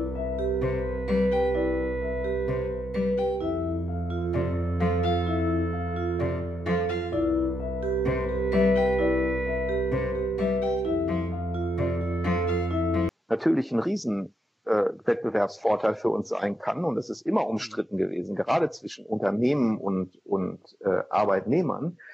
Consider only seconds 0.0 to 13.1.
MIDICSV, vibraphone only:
0, 0, Header, 1, 2, 480
1, 0, Start_track
1, 0, Key_signature, 0, "major"
1, 0, Tempo, 465116
1, 1598, Time_signature, 4, 2, 24, 8
1, 13510, End_track
2, 0, Start_track
2, 0, Title_t, "Vibraphone"
2, 0, Program_c, 0, 11
2, 398, Note_on_c, 0, 67, 82
2, 710, Note_off_c, 0, 67, 0
2, 1115, Note_on_c, 0, 71, 83
2, 1356, Note_on_c, 0, 67, 55
2, 1429, Note_off_c, 0, 71, 0
2, 1594, Note_on_c, 0, 64, 58
2, 1669, Note_off_c, 0, 67, 0
2, 1908, Note_off_c, 0, 64, 0
2, 2316, Note_on_c, 0, 67, 75
2, 2629, Note_off_c, 0, 67, 0
2, 3039, Note_on_c, 0, 71, 71
2, 3278, Note_on_c, 0, 67, 52
2, 3350, Note_off_c, 0, 71, 0
2, 3515, Note_on_c, 0, 64, 61
2, 3590, Note_off_c, 0, 67, 0
2, 3829, Note_off_c, 0, 64, 0
2, 4235, Note_on_c, 0, 65, 74
2, 4549, Note_off_c, 0, 65, 0
2, 4958, Note_on_c, 0, 69, 78
2, 5198, Note_on_c, 0, 65, 60
2, 5270, Note_off_c, 0, 69, 0
2, 5436, Note_on_c, 0, 64, 67
2, 5510, Note_off_c, 0, 65, 0
2, 5749, Note_off_c, 0, 64, 0
2, 6155, Note_on_c, 0, 65, 73
2, 6469, Note_off_c, 0, 65, 0
2, 6876, Note_on_c, 0, 69, 79
2, 7116, Note_on_c, 0, 65, 63
2, 7189, Note_off_c, 0, 69, 0
2, 7357, Note_on_c, 0, 64, 74
2, 7429, Note_off_c, 0, 65, 0
2, 7669, Note_off_c, 0, 64, 0
2, 8075, Note_on_c, 0, 67, 85
2, 8389, Note_off_c, 0, 67, 0
2, 8554, Note_on_c, 0, 67, 65
2, 8794, Note_on_c, 0, 71, 89
2, 8868, Note_off_c, 0, 67, 0
2, 9035, Note_on_c, 0, 67, 57
2, 9108, Note_off_c, 0, 71, 0
2, 9275, Note_on_c, 0, 64, 70
2, 9348, Note_off_c, 0, 67, 0
2, 9589, Note_off_c, 0, 64, 0
2, 9998, Note_on_c, 0, 67, 74
2, 10310, Note_off_c, 0, 67, 0
2, 10478, Note_on_c, 0, 67, 56
2, 10715, Note_on_c, 0, 71, 73
2, 10790, Note_off_c, 0, 67, 0
2, 10957, Note_on_c, 0, 67, 60
2, 11029, Note_off_c, 0, 71, 0
2, 11195, Note_on_c, 0, 64, 72
2, 11269, Note_off_c, 0, 67, 0
2, 11509, Note_off_c, 0, 64, 0
2, 11913, Note_on_c, 0, 65, 73
2, 12228, Note_off_c, 0, 65, 0
2, 12395, Note_on_c, 0, 65, 59
2, 12636, Note_on_c, 0, 69, 81
2, 12709, Note_off_c, 0, 65, 0
2, 12873, Note_on_c, 0, 65, 56
2, 12949, Note_off_c, 0, 69, 0
2, 13113, Note_on_c, 0, 64, 72
2, 13188, Note_off_c, 0, 65, 0
2, 13428, Note_off_c, 0, 64, 0
2, 13510, End_track
0, 0, End_of_file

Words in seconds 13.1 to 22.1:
natürlich ein riesen äh, Wettbewerbsvorteil für uns sein kann. Und es ist immer umstritten gewesen, gerade zwischen Unternehmen und, und äh, Arbeitnehmern,